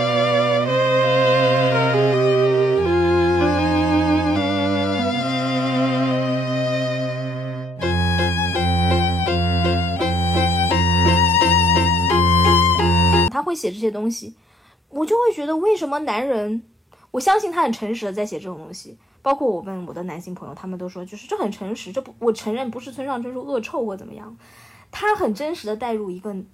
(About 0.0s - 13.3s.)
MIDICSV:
0, 0, Header, 1, 5, 480
1, 0, Start_track
1, 0, Key_signature, -3, "minor"
1, 0, Tempo, 724638
1, 446, Time_signature, 3, 2, 24, 8
1, 2372, Tempo, 775194
1, 2852, Tempo, 863309
1, 4772, Tempo, 724638
1, 4773, Key_signature, -4, "minor"
1, 6692, Tempo, 687285
1, 8488, End_track
2, 0, Start_track
2, 0, Title_t, "Violin"
2, 0, Program_c, 0, 40
2, 0, Note_on_c, 0, 71, 61
2, 442, Note_off_c, 0, 71, 0
2, 446, Note_on_c, 0, 75, 56
2, 683, Note_on_c, 0, 77, 64
2, 693, Note_off_c, 0, 75, 0
2, 1411, Note_on_c, 0, 75, 57
2, 1421, Note_off_c, 0, 77, 0
2, 1649, Note_off_c, 0, 75, 0
2, 1653, Note_on_c, 0, 70, 55
2, 1893, Note_on_c, 0, 72, 57
2, 1902, Note_off_c, 0, 70, 0
2, 2857, Note_on_c, 0, 71, 57
2, 2865, Note_off_c, 0, 72, 0
2, 3322, Note_on_c, 0, 75, 54
2, 3330, Note_off_c, 0, 71, 0
2, 4547, Note_off_c, 0, 75, 0
2, 4777, Note_on_c, 0, 80, 79
2, 5265, Note_on_c, 0, 79, 79
2, 5275, Note_off_c, 0, 80, 0
2, 5743, Note_on_c, 0, 77, 80
2, 5753, Note_off_c, 0, 79, 0
2, 6212, Note_off_c, 0, 77, 0
2, 6216, Note_on_c, 0, 79, 92
2, 6693, Note_on_c, 0, 82, 103
2, 6703, Note_off_c, 0, 79, 0
2, 7665, Note_on_c, 0, 84, 101
2, 7676, Note_off_c, 0, 82, 0
2, 8144, Note_on_c, 0, 82, 100
2, 8154, Note_off_c, 0, 84, 0
2, 8488, Note_off_c, 0, 82, 0
2, 8488, End_track
3, 0, Start_track
3, 0, Title_t, "Violin"
3, 0, Program_c, 1, 40
3, 0, Note_on_c, 1, 77, 53
3, 417, Note_off_c, 1, 77, 0
3, 447, Note_on_c, 1, 75, 56
3, 1861, Note_off_c, 1, 75, 0
3, 1885, Note_on_c, 1, 80, 56
3, 2851, Note_on_c, 1, 77, 53
3, 2860, Note_off_c, 1, 80, 0
3, 3828, Note_on_c, 1, 75, 49
3, 3836, Note_off_c, 1, 77, 0
3, 4661, Note_off_c, 1, 75, 0
3, 4776, Note_on_c, 1, 72, 59
3, 4829, Note_off_c, 1, 72, 0
3, 5019, Note_on_c, 1, 72, 53
3, 5072, Note_off_c, 1, 72, 0
3, 5264, Note_on_c, 1, 72, 52
3, 5317, Note_off_c, 1, 72, 0
3, 5496, Note_on_c, 1, 72, 54
3, 5549, Note_off_c, 1, 72, 0
3, 5735, Note_on_c, 1, 72, 56
3, 5788, Note_off_c, 1, 72, 0
3, 5988, Note_on_c, 1, 72, 55
3, 6041, Note_off_c, 1, 72, 0
3, 6229, Note_on_c, 1, 72, 61
3, 6282, Note_off_c, 1, 72, 0
3, 6462, Note_on_c, 1, 72, 57
3, 6515, Note_off_c, 1, 72, 0
3, 6692, Note_on_c, 1, 72, 60
3, 6748, Note_off_c, 1, 72, 0
3, 6945, Note_on_c, 1, 72, 57
3, 7001, Note_off_c, 1, 72, 0
3, 7178, Note_on_c, 1, 72, 61
3, 7234, Note_off_c, 1, 72, 0
3, 7421, Note_on_c, 1, 72, 60
3, 7477, Note_off_c, 1, 72, 0
3, 7660, Note_on_c, 1, 68, 70
3, 7715, Note_off_c, 1, 68, 0
3, 7906, Note_on_c, 1, 68, 64
3, 7962, Note_off_c, 1, 68, 0
3, 8143, Note_on_c, 1, 68, 67
3, 8199, Note_off_c, 1, 68, 0
3, 8380, Note_on_c, 1, 68, 65
3, 8436, Note_off_c, 1, 68, 0
3, 8488, End_track
4, 0, Start_track
4, 0, Title_t, "Viola"
4, 0, Program_c, 2, 41
4, 0, Note_on_c, 2, 74, 79
4, 449, Note_off_c, 2, 74, 0
4, 452, Note_on_c, 2, 72, 88
4, 1149, Note_off_c, 2, 72, 0
4, 1156, Note_on_c, 2, 70, 71
4, 1281, Note_on_c, 2, 68, 66
4, 1291, Note_off_c, 2, 70, 0
4, 1405, Note_on_c, 2, 67, 79
4, 1415, Note_off_c, 2, 68, 0
4, 1890, Note_on_c, 2, 65, 75
4, 1900, Note_off_c, 2, 67, 0
4, 2254, Note_on_c, 2, 62, 64
4, 2264, Note_off_c, 2, 65, 0
4, 2374, Note_on_c, 2, 63, 72
4, 2383, Note_off_c, 2, 62, 0
4, 2849, Note_on_c, 2, 62, 67
4, 2858, Note_off_c, 2, 63, 0
4, 3200, Note_on_c, 2, 59, 58
4, 3209, Note_off_c, 2, 62, 0
4, 3320, Note_on_c, 2, 60, 69
4, 3329, Note_off_c, 2, 59, 0
4, 4305, Note_off_c, 2, 60, 0
4, 4778, Note_on_c, 2, 65, 57
4, 4831, Note_off_c, 2, 65, 0
4, 5020, Note_on_c, 2, 65, 50
4, 5073, Note_off_c, 2, 65, 0
4, 5250, Note_on_c, 2, 65, 55
4, 5303, Note_off_c, 2, 65, 0
4, 5492, Note_on_c, 2, 65, 52
4, 5545, Note_off_c, 2, 65, 0
4, 5731, Note_on_c, 2, 65, 57
4, 5784, Note_off_c, 2, 65, 0
4, 5976, Note_on_c, 2, 65, 55
4, 6029, Note_off_c, 2, 65, 0
4, 6217, Note_on_c, 2, 64, 64
4, 6270, Note_off_c, 2, 64, 0
4, 6450, Note_on_c, 2, 64, 54
4, 6503, Note_off_c, 2, 64, 0
4, 6688, Note_on_c, 2, 64, 56
4, 6743, Note_off_c, 2, 64, 0
4, 6930, Note_on_c, 2, 64, 59
4, 6986, Note_off_c, 2, 64, 0
4, 7181, Note_on_c, 2, 64, 62
4, 7237, Note_off_c, 2, 64, 0
4, 7422, Note_on_c, 2, 64, 60
4, 7478, Note_off_c, 2, 64, 0
4, 7667, Note_on_c, 2, 65, 68
4, 7723, Note_off_c, 2, 65, 0
4, 7915, Note_on_c, 2, 65, 63
4, 7971, Note_off_c, 2, 65, 0
4, 8148, Note_on_c, 2, 65, 63
4, 8204, Note_off_c, 2, 65, 0
4, 8376, Note_on_c, 2, 65, 65
4, 8432, Note_off_c, 2, 65, 0
4, 8488, End_track
5, 0, Start_track
5, 0, Title_t, "Cello"
5, 0, Program_c, 3, 42
5, 0, Note_on_c, 3, 47, 57
5, 444, Note_on_c, 3, 48, 58
5, 454, Note_off_c, 3, 47, 0
5, 1875, Note_off_c, 3, 48, 0
5, 1879, Note_on_c, 3, 41, 58
5, 2848, Note_on_c, 3, 43, 50
5, 2857, Note_off_c, 3, 41, 0
5, 3318, Note_off_c, 3, 43, 0
5, 3321, Note_on_c, 3, 48, 51
5, 4634, Note_off_c, 3, 48, 0
5, 4767, Note_on_c, 3, 41, 68
5, 5200, Note_off_c, 3, 41, 0
5, 5258, Note_on_c, 3, 41, 73
5, 5683, Note_off_c, 3, 41, 0
5, 5741, Note_on_c, 3, 41, 69
5, 6167, Note_off_c, 3, 41, 0
5, 6217, Note_on_c, 3, 41, 70
5, 6636, Note_off_c, 3, 41, 0
5, 6689, Note_on_c, 3, 41, 74
5, 7118, Note_off_c, 3, 41, 0
5, 7176, Note_on_c, 3, 41, 69
5, 7605, Note_off_c, 3, 41, 0
5, 7660, Note_on_c, 3, 41, 83
5, 8081, Note_off_c, 3, 41, 0
5, 8137, Note_on_c, 3, 41, 86
5, 8488, Note_off_c, 3, 41, 0
5, 8488, End_track
0, 0, End_of_file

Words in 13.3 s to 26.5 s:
他会写这些东西，我就会觉得为什么男人，我相信他很诚实的在写这种东西，包括我问我的男性朋友，他们都说就是这很诚实，这不我承认不是村上春树恶臭或怎么样，他很真实的带入一个